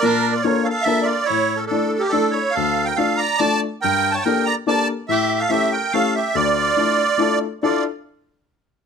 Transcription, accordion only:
\new Staff \with { instrumentName = "Accordion" } { \time 3/4 \key d \minor \tempo 4 = 142 bes'8. d''16 cis''8 f''32 f''32 r16 e''8 d''8 | cis''8. a'16 a'8. g'16 a'8 cis''8 | f''8. g''16 f''8 bes''8 a''8 r8 | g''8. a''16 g''8 bes''8 a''8 r8 |
e''8. f''16 e''8 g''8 f''8 e''8 | d''2~ d''8 r8 | d''8 r2 r8 | }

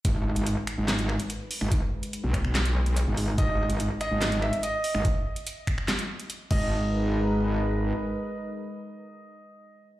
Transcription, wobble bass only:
\new Staff \with { instrumentName = "Wobble bass" } { \clef bass \time 4/4 \key gis \minor \tempo 4 = 144 gis,,8. gis,,8 r8 gis,,4 r4 gis,,16~ | gis,,16 r4 b,,8 b,,4. gis,,8. | gis,,8. gis,,8 r8 gis,,4 r4 gis,,16 | r2. r8 gis,,8~ |
gis,,2. r4 | r1 | }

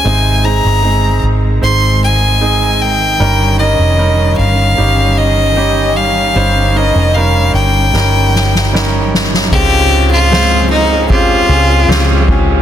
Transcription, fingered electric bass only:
\new Staff \with { instrumentName = "Fingered electric bass" } { \clef bass \time 4/4 \key ees \mixolydian \tempo 4 = 76 aes,,8. g,,8. aes,,8 aes,,2 | g,,8. f,,8. g,,8 g,,2 | g,,8. f,,8. g,,8 g,,2 | des,2~ des,8 des,8 des,4 | }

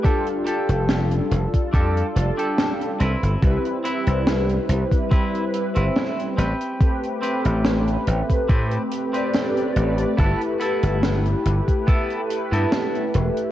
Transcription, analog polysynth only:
\new Staff \with { instrumentName = "Analog polysynth" } { \time 4/4 \key g \mixolydian \tempo 4 = 71 <g d' f' a'>2~ <g d' f' a'>8 <g d' f' a'>4 r8 | <g c' e' b'>2~ <g c' e' b'>8 <g c' e' b'>4 r8 | <a c' g' b'>2~ <a c' g' b'>8 r16 <a c' g' d''>4~ <a c' g' d''>16 | <a e' g' b'>2~ <a e' g' b'>8 <a e' g' b'>4. | }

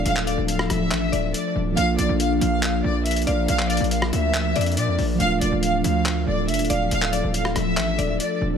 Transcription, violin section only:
\new Staff \with { instrumentName = "Violin section" } { \time 4/4 \key d \minor \tempo 4 = 140 f''8 d''8 f''8 e''4. d''8 r8 | f''8 d''8 f''8 f''4 d''8 e''8 f''8 | f''8 d''8 f''8 e''4. d''8 r8 | f''8 d''8 f''8 f''4 d''8 e''8 f''8 |
f''8 d''8 f''8 e''4. d''8 r8 | }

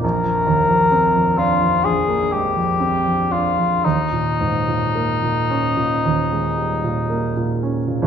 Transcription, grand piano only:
\new Staff \with { instrumentName = "Grand piano" } { \clef bass \time 4/4 \key ees \mixolydian \tempo 4 = 58 bes,,16 f,16 ees,16 f,16 c'16 f,16 d'16 f,16 bes,,16 bes16 aes16 f,16 c'16 f,16 d'16 f,16 | ees,16 bes,16 aes,16 bes,16 bes16 bes,16 des'16 bes,16 ees,16 aes16 g16 bes,16 bes16 bes,16 des'16 bes,16 | }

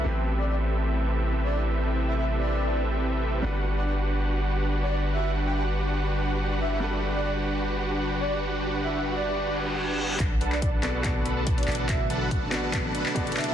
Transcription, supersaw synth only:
\new Staff \with { instrumentName = "Supersaw synth" } { \time 4/4 \key g \major \tempo 4 = 142 <c' g' a' b' e''>1~ | <c' g' a' b' e''>1 | <d' fis' g' b' fis''>1~ | <d' fis' g' b' fis''>1 |
<d' fis' g' b' fis''>1~ | <d' fis' g' b' fis''>1 | r8 <d' a' b' fis'' a''>16 <d' a' b' fis'' b''>16 <d' a' fis'' a''>8 <d' a' b' fis'' a''>16 <d' a' b' fis'' a''>16 <d' a' fis'' a''>8 <d' a' b' fis'' b''>16 <d' a' b' fis'' a''>16 <d' a' b' fis'' a''>8 <d' a' b' fis'' a''>16 <d' a' b' fis'' a''>16 | <d' a' b' fis'' a''>16 r16 <d' a' b' fis'' a''>16 <d' a' b' fis'' b''>16 r8 <d' a' b' fis'' a''>16 <d' a' b' fis'' a''>16 <d' a' b' a''>8 <d' a' b' fis'' b''>16 <d' a' b' fis'' a''>16 <d' a' b' fis''>8 <d' a' b' fis'' a''>16 <d' a' b' fis'' a''>16 | }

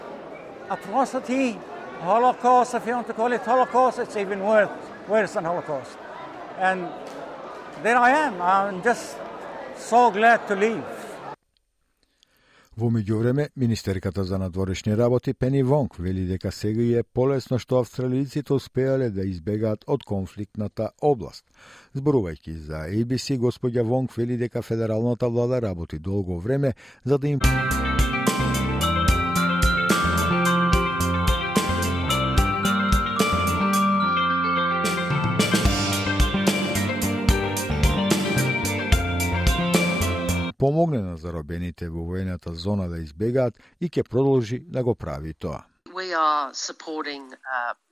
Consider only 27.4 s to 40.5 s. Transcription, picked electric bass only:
\new Staff \with { instrumentName = "Picked electric bass" } { \clef bass \time 6/8 \key f \major \tempo 4. = 73 c16 r16 c,8 r8. c,8. e,8 | f,16 r16 f8 r8. e,8 f8. | f16 r16 f,8 r8. f,8. c,8 | g,16 r16 g8 r8. f,8 g8. |
r2. | g,8. g,16 r16 g8 r16 g,16 r16 g,16 r16 | g,8 r16 d,8 g8 r16 c16 r16 g,16 r16 | f,8. f,16 r16 f8 r16 f,16 r16 f,16 r16 | }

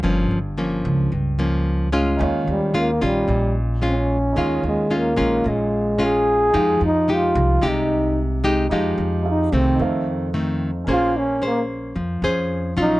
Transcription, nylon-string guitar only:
\new Staff \with { instrumentName = "Nylon-string guitar" } { \time 4/4 \key f \minor \tempo 4 = 111 << { <f bes des'>8 r8 <f bes des'>4 r8 <f bes des'>4 <aes des' f'>8~ | <aes des' f'>4 <aes des' f'>8 <des' f'>4. <aes des' f'>8 r8 | <aes des' f'>4 <aes des' f'>8 <aes des' f'>4. <aes des' f'>4 | <aes ees' g'>8 r8 <aes ees' g'>4 <aes ees' g'>4. <aes ees' g'>8 |
<aes ees' g'>4 r8 <ees a c'>4. <ees a c'>8 r8 | \key bes \minor <des' aes' c''>4 <des' aes' c''>4 r8 <des' aes' c''>4 <ges des' f'>8 | } \\ { g,2 g,2 | ees2 bes,2 | ees2 bes,2 | f2 c2 |
f2 f,2 | bes2 f2 | } >> }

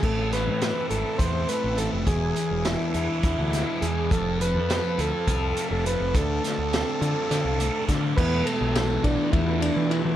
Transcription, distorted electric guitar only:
\new Staff \with { instrumentName = "Distorted electric guitar" } { \clef bass \time 7/8 \tempo 4 = 103 a,8 e8 c'8 e'8 c'8 a8 e8 | e,8 e8 d'8 e'8 d'8 gis8 e8 | f,8 f8 c'8 f'8 c'8 a8 f8 | d8 d8 c'8 f'8 c'8 a8 d8 |
<e, b, e>4. <e, b, e>2 | }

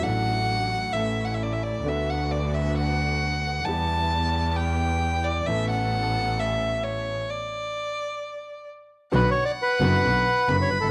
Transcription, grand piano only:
\new Staff \with { instrumentName = "Grand piano" } { \clef bass \time 4/4 \key a \mixolydian \tempo 4 = 132 <a,, a, fis a d' a'>2 <a,, a, e a cis' a'>2 | <d, d a b fis'>1 | <e, e g b g'>1 | <a,, a, e b cis' a'>1 |
r1 | \key b \minor <b,, b, d fis b fis'>8 r4 <fis,, fis, d fis b fis'>8 <b,, b, d fis b fis'>8 r8 <fis,, fis, d fis b fis'>8 r32 fis,,32 g,,32 r32 | }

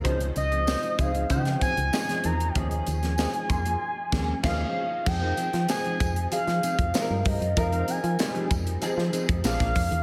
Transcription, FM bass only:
\new Staff \with { instrumentName = "FM bass" } { \clef bass \time 4/4 \key f \minor \tempo 4 = 96 des,8 des,8. r16 des,8 des8 r16 des,16 r8 fes,8 | ees,8 ees,8. r16 f,8 r8 ees,8 ees,8 r8 | f,8 r16 f16 r8 f,8 f16 f16 r16 f,16 r16 g,16 g,16 ges,16 | f,8 r16 f16 r8 f,8 f16 f16 r16 f,16 bes,,16 bes,,16 f,16 fes,16 | }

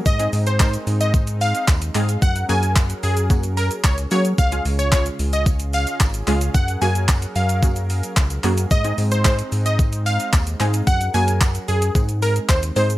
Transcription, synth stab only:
\new Staff \with { instrumentName = "Synth stab" } { \time 4/4 \key ges \lydian \tempo 4 = 111 r16 <aes c' ees' aes'>8 r16 <aes c' ees' bes'>4. r4 <aes c' ees' aes'>8 | r8 <bes des' ges' aes'>4 r8 <bes des' ges' aes'>4 r8 <bes des' ges' aes'>8 | r16 <aes des' f' aes'>8 r16 <aes des' f' aes'>4. r4 <aes des' f' aes'>8 | r8 <bes des' ges' aes'>4 r8 <bes des' ges' aes'>4 r8 <bes des' ges' aes'>8 |
r16 <aes c' ees' aes'>8 r16 <aes c' ees' aes'>4. r4 <aes c' ees' aes'>8 | r8 <bes des' ges' aes'>4 r8 <aes c' ees' aes'>4 r8 <aes c' ees' aes'>8 | }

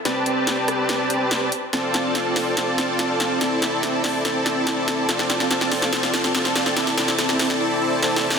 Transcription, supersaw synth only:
\new Staff \with { instrumentName = "Supersaw synth" } { \time 4/4 \key a \minor \tempo 4 = 143 <c' g' b' d'' a''>2.~ <c' g' b' d'' a''>8 r8 | <c' f' a' d'' a''>2 <c' f' a' d'' a''>2 | <c' e' a' d'' a''>2 <c' e' a' d'' a''>2 | <c' f' a' d'' a''>4 <c' f' a' d'' a''>4 <c' f' a' d'' a''>4 <c' f' a' d'' a''>4 |
<c' e' a' d'' a''>8 <c' e' a' d'' a''>8 <c' e' a' d'' a''>8 <c' e' a' d'' a''>8 <c' e' a' d'' a''>8 <c' e' a' d'' a''>8 <c' e' a' d'' a''>8 <c' e' a' d'' a''>8 | }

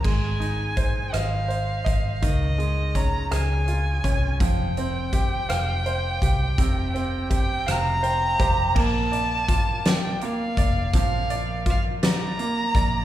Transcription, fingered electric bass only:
\new Staff \with { instrumentName = "Fingered electric bass" } { \clef bass \time 6/8 \key bes \major \tempo 4. = 55 aes,,4. aes,,4 aes,,8 | des,4. des,4 c,8 | f,,4. f,,4 c,8 | f,,4. f,,4 f,,8 |
bes,,2~ bes,,8 f,,8 | bes,,2~ bes,,8 bes,,8 | }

